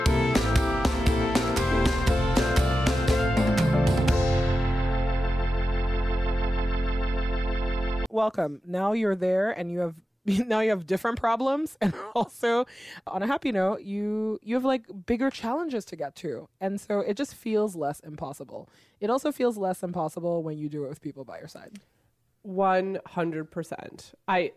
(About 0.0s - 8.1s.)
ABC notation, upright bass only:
X:1
M:4/4
L:1/8
Q:"Swing" 1/4=119
K:F
V:1 name="Upright bass" clef=bass
C,, A,,, G,,,2 B,,,2 E,,,2 | F,,, B,,, C,,2 A,,,2 C,,2 | F,,,8- | F,,,8 |]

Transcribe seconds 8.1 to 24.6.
welcome. Now you're there and you have now you have different problems. And also on a happy note you you have like bigger challenges to get to. And so it just feels less impossible. It also feels less impossible when you do it with people by your side One hundred percent. I